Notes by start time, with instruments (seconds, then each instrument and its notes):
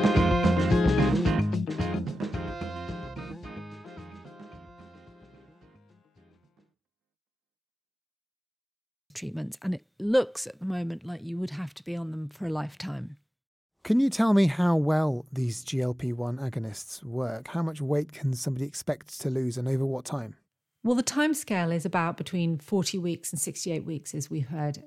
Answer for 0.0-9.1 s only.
Already playing: clean electric guitar F3, transistor combo organ G#3 D#4 G4, tenor saxophone F4, trumpet C5
0.04 snare, closed hi-hat, high conga
0.15 fingered electric bass F2, clean electric guitar D#3 G#3 F4, muted clean electric guitar stroke, kick, closed hi-hat, claves, shekere
0.29 clean electric guitar F3, muted clean electric guitar stroke, kick
0.43 fingered electric bass F2, muted clean electric guitar stroke, snare, closed hi-hat, high conga, claves, shekere
0.57 clean electric guitar D#3 G#3 C4 F4, snare, closed hi-hat
0.70 fingered electric bass F3, transistor combo organ G#3 D#4 G#4, muted clean electric guitar stroke, kick, closed hi-hat, shekere
0.84 fingered electric bass C2, clean electric guitar F3, kick, snare
0.97 clean electric guitar D#3 G3 G#3 C4 F4, snare, open hi-hat, high conga, low conga, claves, shekere
1.11 fingered electric bass F3, muted clean electric guitar stroke, snare, high conga
1.25 clean electric guitar D#3 G#3 C4 F4, kick, closed hi-hat, shekere
1.38 fingered electric bass G#2, muted clean electric guitar stroke, closed hi-hat, claves
1.52 clean electric guitar F3, muted clean electric guitar stroke, closed hi-hat, shekere
1.67 clean electric guitar D#3, snare
1.78 fingered electric bass F2, clean electric guitar D#3 G#3 C4 F4, transistor combo organ G#3 D#4 F4, closed hi-hat, shekere
1.94 clean electric guitar F3, muted clean electric guitar stroke, closed hi-hat, high conga, claves
2.07 muted clean electric guitar stroke, closed hi-hat, low conga, shekere
2.20 clean electric guitar D#3, snare, closed hi-hat, high conga
2.33 fingered electric bass F2, clean electric guitar D#3 G#3 C4 F4, transistor combo organ G#3 D#4 G4, tenor saxophone F4, trumpet C5, kick, closed hi-hat, claves, shekere
2.48 muted clean electric guitar stroke, kick, closed hi-hat
2.61 fingered electric bass F2, clean electric guitar F3, muted clean electric guitar stroke, closed hi-hat, high conga, claves, shekere
2.76 clean electric guitar C4 F4, closed hi-hat
2.87 clean electric guitar D#3, fingered electric bass F3, transistor combo organ G#3 D#4 G4, muted clean electric guitar stroke, kick, snare, closed hi-hat, shekere
3.03 fingered electric bass C2, kick, closed hi-hat
3.15 clean electric guitar D#3 F3 G#3 C4 F4, tenor saxophone D#4, trumpet A#4, open hi-hat, high conga, low conga, claves, shekere
3.30 clean electric guitar F3, fingered electric bass F3, muted clean electric guitar stroke, high conga
3.42 clean electric guitar D#3 G#3 C4 F4, transistor combo organ G#3 D#4 A#4, tenor saxophone D#4, trumpet G#4, kick, closed hi-hat, shekere
3.56 fingered electric bass G#2, clean electric guitar D#3, muted clean electric guitar stroke, claves
3.70 muted clean electric guitar stroke, snare, closed hi-hat, shekere
3.84 clean electric guitar F3, transistor combo organ G#3 D#4 G4, tenor saxophone F4, trumpet C5, snare, closed hi-hat
3.97 fingered electric bass F2, clean electric guitar D#3 G#3 C4 F4, tenor saxophone D#4, trumpet G#4, closed hi-hat, shekere
4.12 snare, closed hi-hat, high conga, claves
4.24 clean electric guitar F3, transistor combo organ G#3 D#4 G4, tenor saxophone F4, trumpet C5, muted clean electric guitar stroke, closed hi-hat, low conga, shekere
4.40 snare, closed hi-hat, high conga
4.51 fingered electric bass F2, clean electric guitar D#3 G#3 C4 F4, kick, closed hi-hat, claves, shekere
4.66 clean electric guitar F3, muted clean electric guitar stroke, kick
4.78 fingered electric bass F2, baritone saxophone C4, muted clean electric guitar stroke, closed hi-hat, high conga, claves, shekere
4.82 snare
4.94 clean electric guitar D#3 G#3 C4 F4, baritone saxophone C4, snare, closed hi-hat
5.06 fingered electric bass F3, transistor combo organ G#3 D#4 G4, baritone saxophone C4, muted clean electric guitar stroke, kick, closed hi-hat, shekere
5.22 fingered electric bass C2, clean electric guitar F3, kick, snare
5.33 clean electric guitar D#3 G3 G#3 C4 F4, baritone saxophone G#3, snare, open hi-hat, high conga, low conga, claves, shekere
5.48 fingered electric bass F3, muted clean electric guitar stroke
5.61 clean electric guitar D#3 G#3 C4 F4, baritone saxophone A#3, kick, closed hi-hat, shekere
5.75 fingered electric bass G#2, closed hi-hat, claves
5.89 clean electric guitar F3, baritone saxophone G#3, muted clean electric guitar stroke, snare, closed hi-hat, shekere
6.05 clean electric guitar D#3
6.16 fingered electric bass F2, clean electric guitar D#3 G#3 C4 F4, transistor combo organ G#3 D#4 G4, baritone saxophone G#3, closed hi-hat, shekere
6.30 clean electric guitar F3, baritone saxophone F3, muted clean electric guitar stroke, snare, closed hi-hat, high conga, claves
6.43 muted clean electric guitar stroke, closed hi-hat, low conga, shekere
6.57 clean electric guitar D#3, snare, closed hi-hat, high conga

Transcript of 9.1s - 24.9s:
treatments. And it looks at the moment like you would have to be on them for a lifetime. Can you tell me how well these GLP 1 agonists work? How much weight can somebody expect to lose and over what time? Well, the timescale is about between 40 weeks and 68 weeks, as we've heard